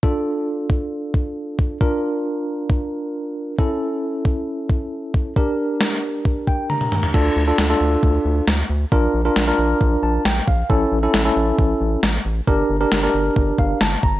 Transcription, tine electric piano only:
\new Staff \with { instrumentName = "Tine electric piano" } { \time 4/4 \key d \minor \tempo 4 = 135 << { r1 | r1 | r1 | r2 r8 g''8 bes''4 |
r1 | r2 r8 a''8 g''8 f''8 | r1 | r2 r8 f''8 a''8 bes''8 | } \\ { <d' f' a'>1 | <d' f' bes'>1 | <cis' e' a'>1 | <d' g' bes'>1 |
<d' f' a'>8. <d' f' a'>8 <d' f' a'>4.~ <d' f' a'>16 r4 | <d' f' bes'>8. <d' f' bes'>8 <d' f' bes'>4.~ <d' f' bes'>16 r4 | <cis' e' a'>8. <cis' e' a'>8 <cis' e' a'>4.~ <cis' e' a'>16 r4 | <d' g' bes'>8. <d' g' bes'>8 <d' g' bes'>4.~ <d' g' bes'>16 r4 | } >> }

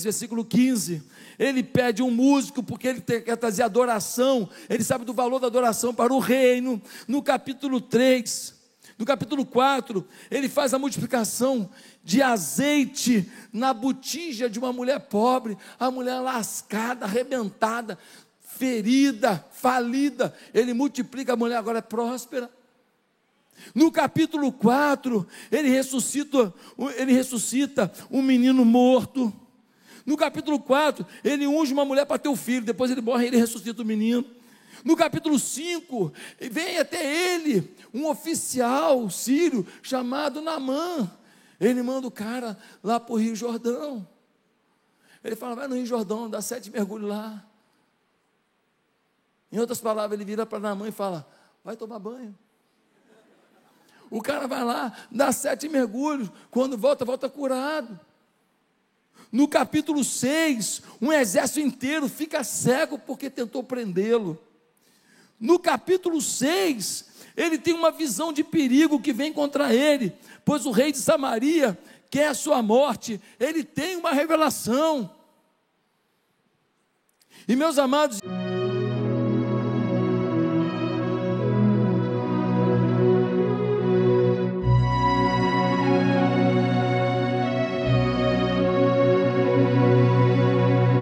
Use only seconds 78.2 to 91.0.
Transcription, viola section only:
\new Staff \with { instrumentName = "Viola section" } { \clef bass \time 4/4 \key b \major \tempo 4 = 75 << { fis'4 e'2.~ | e'4 dis'8 e'8 fis'8 gis'8 fis'8. r16 | cis'1 | cis'1 | } \\ { fis8 gis4. fis8 e8 fis4 | gis8 fis2~ fis8 fis8. r16 | fis1 | fis1 | } >> }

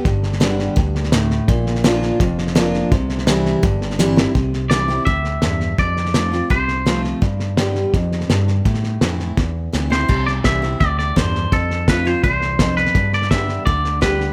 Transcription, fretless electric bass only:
\new Staff \with { instrumentName = "Fretless electric bass" } { \clef bass \time 4/4 \key c \major \tempo 4 = 168 g,,2 d,2 | bes,,2 f,,2 | c,2 g,,2 | c,2 d,4 e,4 |
f,2 c,2 | g,2 f,4 g,4 | a,4 f,4 e,4 d,4 | c,4 c,4 d,4 e,4 |
f,2 c,2 | g,2 d,2 | }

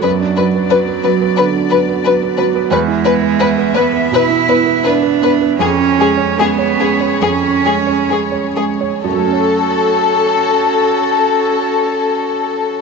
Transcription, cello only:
\new Staff \with { instrumentName = "Cello" } { \time 4/4 \key fis \minor \tempo 4 = 79 fis2.~ fis8 r8 | gis4. b8 e'4 d'4 | cis'4 b4 cis'4. r8 | fis'1 | }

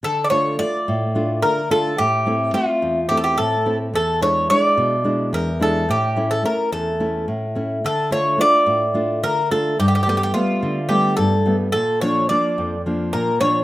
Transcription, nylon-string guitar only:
\new Staff \with { instrumentName = "Nylon-string guitar" } { \time 7/8 \key d \minor \tempo 4 = 108 d8 <a d' f'>8 <a d' f'>8 a,8 <a d' f'>8 d8 <a d' f'>8 | a,8 <a c' e'>8 <a c' e''>8 e,8 <a c' e'>8 a,8 <a c' e'>8 | e,8 <gis d' e'>8 <gis d' e'>8 b,8 <gis d' e'>8 e,8 <gis d' e'>8 | a,8 <a cis' e'>8 <a cis' e'>8 e,8 <a cis' e'>8 a,8 <a cis' e'>8 |
d8 <a d' f'>8 <a d' f'>8 a,8 <a d' f'>8 d8 <a d' f'>8 | g,8 <g a b>8 <g a b>8 d8 <g a b>8 g,8 <g a b>8 | bes,8 <f bes d'>8 <f bes d'>8 f,8 <f bes d'>8 bes,8 <f bes d'>8 | }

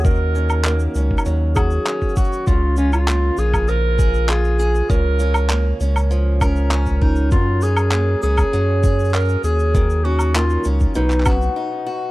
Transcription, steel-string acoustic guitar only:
\new Staff \with { instrumentName = "Steel-string acoustic guitar" } { \time 4/4 \key ees \minor \tempo 4 = 99 ees8 des'8 bes8 des'8 ges8 ges'8 des'8 ges'8 | des8 f'8 bes8 f'8 f8 aes'8 f'8 aes'8 | des8 des'8 bes8 des'8 f8 bes'8 des'8 bes'8 | ges,8 des'8 bes8 des'8 ges8 aes'8 des'8 aes'8 |
ees8 des'8 bes8 des'8 ces8 ges'8 ees'8 ges'8 | }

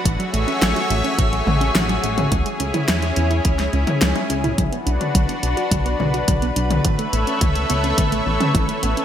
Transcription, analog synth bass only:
\new Staff \with { instrumentName = "Analog synth bass" } { \clef bass \time 4/4 \key b \dorian \tempo 4 = 106 a,,8 a,,8 a,,8 a,,8 a,,8 a,,8 a,,8 a,,8 | cis,8 cis,8 e,8 e,8 cis,8 cis,8 cis,8 cis,8 | b,,8 b,,8 b,,8 b,,8 b,,8 b,,8 b,,8 b,,8 | a,,8 a,,8 cis,8 cis,8 a,,8 a,,8 a,,8 a,,8 | }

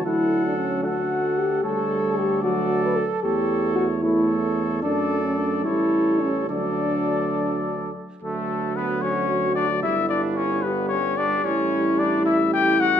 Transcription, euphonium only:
\new Staff \with { instrumentName = "Euphonium" } { \clef bass \time 6/8 \key d \major \tempo 4. = 74 fis4. a4. | g4. fis4. | a4. a4. | a4. g4. |
fis2~ fis8 r8 | fis2. | g2.~ | g2. | }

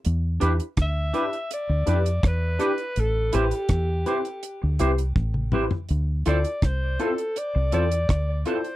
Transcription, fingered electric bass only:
\new Staff \with { instrumentName = "Fingered electric bass" } { \clef bass \time 4/4 \key a \minor \tempo 4 = 82 e,8 e,16 r16 d,8 r8. d,16 f,8 e,8 r8 | a,,8 a,,16 r16 e,8 r8. d,16 c,8 a,,8. r16 | d,8 d,16 r16 c,8 r8. c,16 e,8 d,8 r8 | }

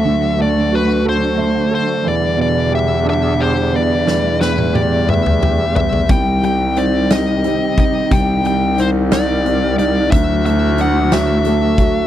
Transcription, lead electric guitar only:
\new Staff \with { instrumentName = "Lead electric guitar" } { \time 6/8 \key e \minor \tempo 4. = 60 e''8 d''8 b'8 c''4 c''8 | d''8 d''8 e''8 e''8 c''8 d''8~ | d''8 b'8 d''8 e''4 e''8 | g''8 g''8 d''8 ees''4 ees''8 |
g''8 g''8 c''8 d''4 d''8 | e''8 e''8 fis''8 e''4. | }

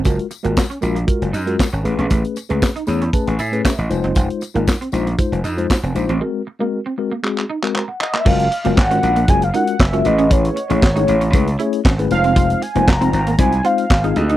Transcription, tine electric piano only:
\new Staff \with { instrumentName = "Tine electric piano" } { \time 4/4 \key ges \lydian \tempo 4 = 117 << { r1 | r4. b''8 a''16 gis''8. e''16 ees''8. | r1 | r2. bes''16 ges''8 ees''16~ |
ees''16 r2. r8. | r1 | r1 | } \\ { <aes f' ges' bes'>8 r16 <aes f' ges' bes'>8 r16 <aes f' ges' bes'>16 r16 <aes f' ges' bes'>8 r16 <aes f' ges' bes'>8 r16 <a cis' gis' b'>8~ | <a cis' gis' b'>8 r16 <a cis' gis' b'>8 r16 <a cis' gis' cis''>16 r16 <a cis' gis' b'>8 r16 <a cis' gis' b'>8 r16 <aes ees' f' c''>8~ | <aes ees' f' c''>8 r16 <aes ees' f' bes'>8 r16 <aes ees' f' c''>16 r16 <aes ees' f' c''>8 r16 <aes ees' f' c''>8 r16 <aes ees' f' c''>16 r16 | <aes c' ges' bes'>8 r16 <aes c' ges' bes'>8 r16 <aes c' ges' bes'>16 r16 <aes c' ges' aes'>8 r16 <aes c' ges' bes'>8 r8. |
<aes des' f' ges' bes'>8 r16 <aes des' f' ges' bes'>16 r16 <aes des' f' ges' bes'>8 r16 <aes des' f' ges' aes'>16 r16 <aes des' f' ges' bes'>8 r16 <aes des' f' ges' bes'>16 <a cis' e' gis' b'>8~ | <a cis' e' gis' b'>8 r16 <a cis' e' gis' cis''>16 r16 <a cis' e' gis' cis''>8 r16 <a cis' e' gis' b'>16 r16 <a cis' e' gis' cis''>8 r16 <a cis' e' gis' b'>16 <aes c' ees' f' c''>8~ | <aes c' ees' f' c''>8 r16 <aes c' ees' f' c''>16 r16 <aes c' ees' f' c''>8 r16 <aes c' ees' f' c''>16 r16 <aes c' ees' f' c''>8 r16 <aes c' ees' f' aes'>8 r16 | } >> }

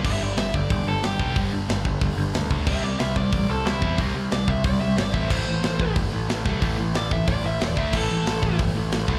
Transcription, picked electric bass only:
\new Staff \with { instrumentName = "Picked electric bass" } { \clef bass \time 4/4 \key g \mixolydian \tempo 4 = 183 g,,8 g,,8 g,,8 g,,8 f,,8 g,,8 g,,8 b,,8 | g,,8 g,,8 g,,8 g,,8 g,,8 g,,8 d,8 d,8 | c,8 c,8 c,8 c,8 a,,8 c,8 c,8 e,8 | c,8 c,8 c,8 c,8 c,8 c,8 g,,8 a,,8 |
a,,8 a,,8 a,,8 a,,8 g,,8 a,,8 a,,8 c,8 | a,,8 a,,8 a,,8 a,,8 a,,8 a,,8 e,,8 d,8 | a,,8 a,,8 a,,8 a,,8 g,,8 a,,8 a,,8 c,8 | }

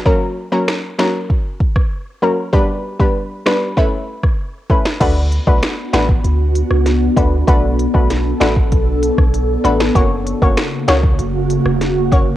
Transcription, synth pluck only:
\new Staff \with { instrumentName = "Synth pluck" } { \time 4/4 \key d \major \tempo 4 = 97 <fis ais cis' ais'>8. <fis ais cis' ais'>8. <fis ais cis' ais'>8 r4. <fis ais cis' ais'>16 r16 | <g b d' b'>8. <g b d' b'>8. <g b d' b'>8 <a cis' e' b'>4. <a cis' e' b'>16 r16 | <a d' fis' b'>8. <a d' fis' b'>8. <a d' fis' b'>8 r4. <a d' fis' b'>16 r16 | <a d' fis' b'>8. <a d' fis' b'>8. <a d' fis' b'>8 r4. <a d' fis' b'>16 r16 |
<ais cis' fis' cis''>8. <ais cis' fis' cis''>8. <ais cis' fis' cis''>8 r4. <ais cis' fis' cis''>16 r16 | }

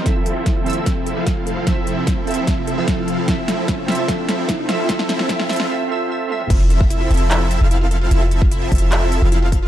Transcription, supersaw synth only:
\new Staff \with { instrumentName = "Supersaw synth" } { \time 4/4 \key f \major \tempo 4 = 149 <f c' e' a' e''>4. <f c' e' a' e''>4~ <f c' e' a' e''>16 <f c' e' a' f''>4~ <f c' e' a' f''>16 | <f c' e' a' e''>4. <f c' e' a' e''>4~ <f c' e' a' e''>16 <f c' e' a' f''>4~ <f c' e' a' f''>16 | <f c' e' a' e''>4. <f c' e' a' e''>8 <f c' e' a' e''>4. <f c' e' a' e''>8 | <f c' e' a' e''>4 <f c' e' a' e''>4 r2 |
<f c' e' a' e''>4. <f c' e' a' e''>4~ <f c' e' a' e''>16 <f c' e' a' f''>4~ <f c' e' a' f''>16 | <f c' e' a' e''>4. <f c' e' a' e''>4~ <f c' e' a' e''>16 <f c' e' a' f''>4~ <f c' e' a' f''>16 | }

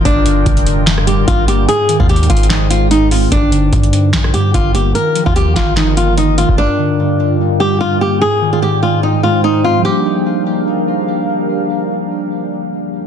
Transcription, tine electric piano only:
\new Staff \with { instrumentName = "Tine electric piano" } { \clef bass \time 4/4 \key g \phrygian \tempo 4 = 147 g,8 d8 g,4 g,8 g8 g,8 bes8 | aes,8 ees8 aes,4 aes,8 aes8 aes,8 c'8 | r8 d8 g,4 g,8 g8 g,8 bes8 | ees8 f8 ees4 ees8 bes8 ees8 ees'8 |
g,8 d8 g,4 g,8 g8 g,8 bes8 | aes,8 ees8 aes,4 aes,8 aes8 aes,8 c'8 | <f g bes d'>1~ | <f g bes d'>1 | }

